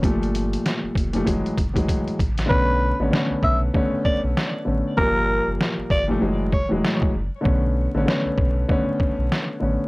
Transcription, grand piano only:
0.02 A#2 F3 G3 A3
1.13 A#2 F3 G3 A3
1.24 A2 E3 F#3 G#3
1.74 A2 E3 F#3 G#3
2.46 D3 A3 B3 C#4
3.00 D3 A3 B3 C#4
3.10 D3 A3 B3 C#4
3.74 D3 A3 B3 C#4
4.65 D3 A3 B3 C#4
4.97 A#2 F3 G3 A#3
6.08 A#2 F3 G3 A3
6.19 A2 E3 F#3 G#3
6.69 A2 E3 F#3 G#3
7.41 D3 A3 B3 C#4
7.94 D3 A3 B3 C#4
8.06 D3 A3 B3 C#4
8.68 D3 A3 B3 C#4
9.60 D3 A3 B3 C#4

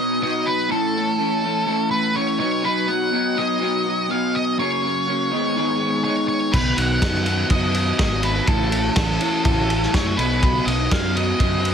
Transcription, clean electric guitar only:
Already playing: B2 B3 D#4
0.00 F#3
0.20 B2 F#3 B3 D#4
0.69 A2 E3 A3 C#4 E4
0.93 A3 C#4 E4
1.17 E3 A3 C#4 E4
1.42 A3 C#4 E4
1.65 A2 E3 A3 C#4 E4
1.90 A3 C#4 E4
2.13 E3 A3 C#4 E4
2.38 B2 F#3 B3 D#4
2.62 B2 F#3 B3 D#4
2.87 F#3 B3 D#4
3.10 B2 F#3 B3 D#4
3.35 F#3 B3 D#4
3.60 B2 F#3 B3 D#4
3.84 F#3 B3 D#4
4.08 B2 F#3 B3 D#4
4.57 F#2 C#3 F#3 A#3 C#4
4.82 F#3 A#3 C#4
5.06 C#3 F#3 A#3 C#4
5.31 G#2 D#3 G#3 B3 D#4
5.55 G#2 D#3 G#3 B3 D#4
5.79 G#3 B3 D#4
6.04 D#3 G#3 B3 D#4
6.52 B2 D#3 F#3 B3 D#4
6.77 F#3 B3 D#4
7.02 D#3 F#3 B3 D#4
7.25 F#3 B3 D#4
7.50 B2 D#3 F#3 B3 D#4
7.75 F#3 B3 D#4
7.99 D#3 F#3 B3 D#4
8.47 A2 E3 A3 C#4 E4
8.71 A3 C#4 E4
8.96 E3 A3 C#4 E4
9.20 A3 C#4 E4
9.44 A2 E3 A3 C#4 E4
9.68 A3 C#4 E4
9.93 E3 A3 C#4 E4
10.17 B2 F#3 B3 D#4
10.40 B2 F#3 B3 D#4
10.66 F#3 B3 D#4
10.90 B2 F#3 B3 D#4
11.14 F#3 B3 D#4
11.38 B2 F#3 B3 D#4
11.63 F#3 B3 D#4

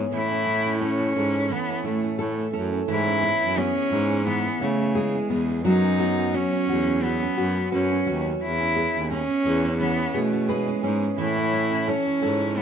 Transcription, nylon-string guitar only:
Already playing: B3 G#4 C#5
0.46 E4
0.81 C#4
1.16 E4
1.50 C#4
1.84 E4
2.19 A4
2.53 C#4
3.23 E4
3.58 B3
3.92 E4
4.27 B3
4.61 E4
4.95 G#4
5.30 B3
5.65 F#3
5.99 F#4
6.34 C#4
6.69 F#4
7.03 C#4
7.37 F#4
7.72 B4
8.07 C#4
8.76 G#4
9.11 C#4
9.46 G#4
9.81 C#4
10.14 G#4
10.49 B4
10.84 C#4
11.53 E4
11.88 C#4
12.23 E4
12.57 C#4

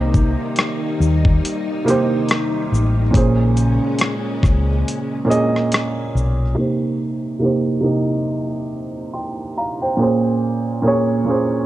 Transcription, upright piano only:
Already playing: C3 A#3 D#4 G4 C5
1.85 C3 A#3 D#4
1.89 G4 C5
3.11 A#2 A#3 C#4
3.15 G#4 C5
5.25 A#2 A#3 C#4
5.29 G#4 D#5
6.55 C3 A#3 D#4
6.59 G4 C5
7.39 C3 A#3 D#4
7.44 G4 C5
7.80 C3 A#3 D#4
7.85 G4 D#5
9.13 G5 C6
9.57 F5 A#5
9.82 C5 G5
9.97 A#2 A#3 C#4
10.01 G#4 C5
10.82 A#2 A#3 C#4
10.86 G#4 C#5
11.25 A#2 A#3 C#4
11.29 G#4 C5

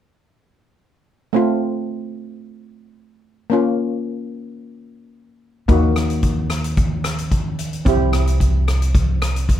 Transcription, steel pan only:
1.33 A3 C4 F4
3.50 A#3 C#4 F4
5.68 A#3 D#4 F#4
7.85 C4 E4 G4

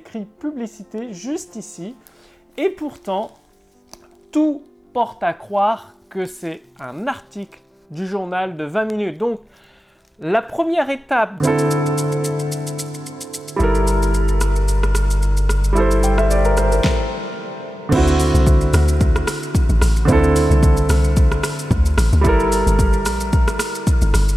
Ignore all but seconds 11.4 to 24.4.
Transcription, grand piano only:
11.40 D3 C4
11.45 E4 A4
13.56 G3 E4
13.61 A4 A#4
15.73 G3 E4
15.77 A4 C5
16.04 G5
16.18 E5
16.31 D5
16.45 A#4
16.58 C5
16.72 A#4
17.89 D3 C4
17.94 E4 F#4
20.05 D3 C4
20.10 E4 A4
22.21 G3 E4
22.26 A4 A#4

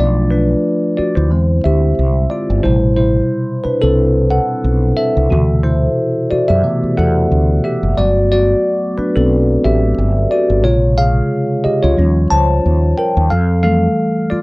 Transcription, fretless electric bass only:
0.00 B1
0.99 muted fretless electric bass stroke
1.17 D2
1.32 E2
1.65 D2
1.99 C2
2.50 G1
2.65 A1
3.65 muted fretless electric bass stroke
3.83 C2
4.64 B1
5.17 C2
5.32 D2
6.32 muted fretless electric bass stroke
6.50 F#2
6.83 muted fretless electric bass stroke
6.99 E2
7.32 D2
7.83 F#1
7.98 G1
8.98 muted fretless electric bass stroke
9.17 B1
9.65 A1
9.98 G1
10.50 G1
10.65 A#1
11.66 muted fretless electric bass stroke
11.84 C#2
11.99 D#2
12.32 C#2
12.66 D#2
13.17 D#2
13.32 F2
14.32 muted fretless electric bass stroke

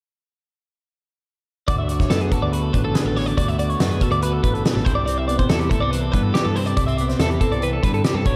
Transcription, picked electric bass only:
1.68 D2
2.11 F#2
2.42 D2
2.74 A1
3.05 A1
3.38 D2
3.80 F#2
4.11 D2
4.44 A1
4.75 A1
4.86 C2
5.50 E2
5.81 C2
6.13 G2
6.45 G2
6.77 C2
7.19 E2
7.51 C2
7.84 G2
8.14 G2
8.26 B1

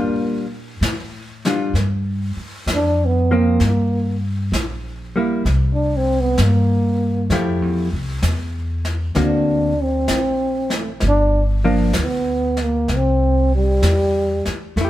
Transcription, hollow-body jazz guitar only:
Already playing: G3 D4 F4
1.46 G3 D4 F4
3.31 F3 A#3 C4
5.16 G3 A#3 E4
7.32 F3 A3 E4 G4
9.16 D3 A#3 C4 F#4
11.64 F3 A#3 D4
14.77 A3 E4
14.85 G4

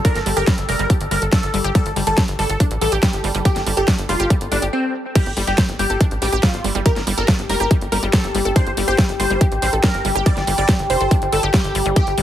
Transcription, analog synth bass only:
0.15 G1
0.26 G1
0.37 G1
0.58 G1
0.69 F1
0.79 G1
1.01 G1
1.11 G1
1.22 G1
1.43 G1
1.54 G1
1.64 G1
1.86 G1
1.96 G1
2.07 G1
2.28 G1
2.39 G1
2.49 G1
2.71 A1
2.81 A1
2.92 A1
3.13 G1
3.24 G1
3.35 G1
3.56 G1
3.67 G1
3.77 G1
3.98 G1
4.09 F1
4.20 G1
4.41 G1
4.52 G1
4.62 G1
5.26 G1
5.37 G1
5.47 G1
5.69 G1
5.79 G1
5.90 G1
6.11 A1
6.22 A1
6.33 A1
6.54 G1
6.64 G1
6.75 G1
6.96 G1
7.07 G1
7.18 G1
7.39 G1
7.49 F1
7.60 G1
7.81 G1
7.92 G1
8.03 G1
8.24 G1
8.35 G1
8.45 G1
8.67 G1
8.77 G1
8.88 G1
9.09 G1
9.20 G1
9.30 G1
9.52 A1
9.62 A1
9.73 A1
9.94 G1
10.05 G1
10.15 G1
10.37 G1
10.47 G1
10.58 G1
10.79 G1
10.90 F1
11.01 G1
11.22 G1
11.32 G1
11.43 G1
11.64 G1
11.75 G1
11.86 G1
12.07 G1
12.18 G1

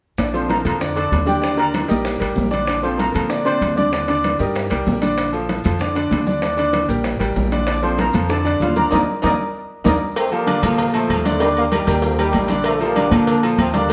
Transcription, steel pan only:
0.19 D4 D5
0.34 C4 C5
0.49 A#4 A#5
0.65 A#4 A#5
0.97 A4 A5
1.26 G4 G5
1.58 A#4 A#5
1.89 D#4 D#5
2.66 D4 D5
2.83 C4 C5
2.98 A#4 A#5
3.12 A#4 A#5
3.45 C4 C5
3.76 D4 D5
4.08 D4 D5
4.40 D#4 D#5
7.68 D4 D5
7.83 C4 C5
7.99 A#4 A#5
8.30 A4 A5
8.62 F4 F5
8.77 A#4 A#5
8.92 A#4 D5 D#5
9.24 A#4 D5 D#5
9.86 A#4 D5 D#5

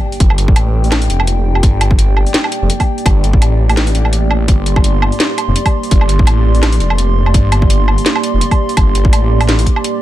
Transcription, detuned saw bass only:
0.20 G1
0.48 A1
1.10 F1
1.63 G1
2.62 F1
3.06 G1
3.33 A1
3.95 A1
4.48 G1
5.48 F1
5.91 G1
6.19 A1
6.81 F1
7.34 G1
8.34 F1
8.77 G1
9.05 A1

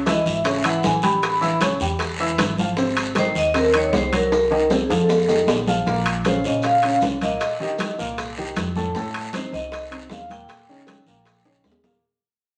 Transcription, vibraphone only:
0.10 D#5
0.29 E5
0.66 F#5
0.85 G#5
1.03 B5
3.19 C5
3.38 D#5
3.58 A#4
3.77 C#5
3.96 C5
4.16 A#4
4.84 G#4
4.92 A4
6.27 C5
6.46 D#5
6.65 F5
7.23 D#5
9.34 C5
9.54 D#5
10.12 F5
10.31 G5

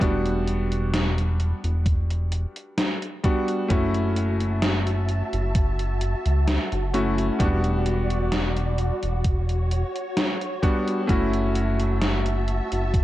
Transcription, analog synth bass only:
0.01 E1
1.64 E1
3.70 F#1
5.33 F#1
6.26 C#2
6.72 F#1
7.40 E1
9.03 E1
11.09 F#1
12.72 F#1

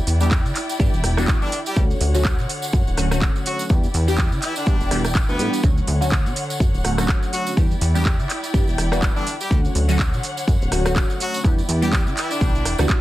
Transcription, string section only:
Already playing: E4 D5 G5
1.76 D3 C#5 F#5
3.70 E4 D5 G5
5.63 D3 C#5 F#5
7.57 E4 D5 G5
9.51 D3 C#5 F#5
11.44 E4 D5 G5

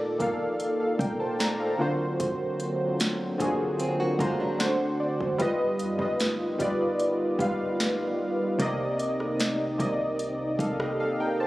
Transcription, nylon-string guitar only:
3.80 C4 G#4
4.00 A#3 F#4
4.20 G#3 F4
4.40 F#3 D4

